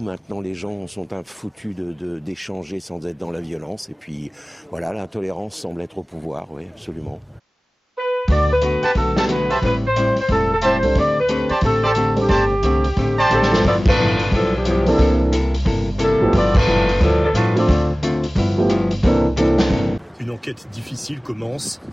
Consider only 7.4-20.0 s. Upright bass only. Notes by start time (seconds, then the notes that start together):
8.28 D2
8.83 muted upright bass stroke
8.95 B1
9.62 A1
10.16 muted upright bass stroke
10.28 E1
10.82 C2
10.95 D2
11.50 muted upright bass stroke
11.62 A1
12.29 G1
12.62 C2
12.96 A1
13.30 A1
13.64 G1
14.31 B1
14.98 C2
15.65 G1
16.20 G#1
16.33 G1
16.67 F#1
17.01 D2
17.34 A2
17.68 D2
18.35 G1
19.03 C2
19.70 G1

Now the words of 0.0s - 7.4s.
Maintenant, les gens sont un de- de- d'échanger sans être dans la violence. Et puis, voilà, l'intolérance semble être au pouvoir, oui, absolument.